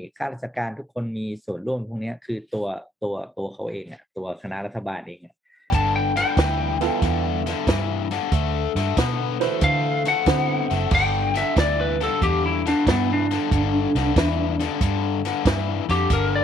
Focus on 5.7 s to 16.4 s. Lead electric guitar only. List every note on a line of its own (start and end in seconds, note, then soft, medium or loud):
5.75 5.94 A5 medium
5.96 6.16 G5 medium
6.17 7.42 G5 medium
9.64 10.05 F5 medium
10.08 10.91 F#5 medium
10.95 11.35 G5 medium
11.37 11.57 E5 medium
11.60 11.79 D5 medium
11.81 12.00 B4 medium
12.03 12.23 A4 medium
12.23 12.43 G4 medium
12.46 12.65 E4 medium
12.68 12.87 D4 medium
12.90 13.09 B3 medium
13.13 15.01 D4 medium
15.91 16.11 G4 medium
16.13 16.33 A#4 medium
16.35 16.43 D5 medium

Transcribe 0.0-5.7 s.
ข้าราชการทุกคนมีส่วนร่วมพวกเนี้ยคือตัวตัวตัวเขาเองอะ ตัวคณะรัฐบาลเองอะ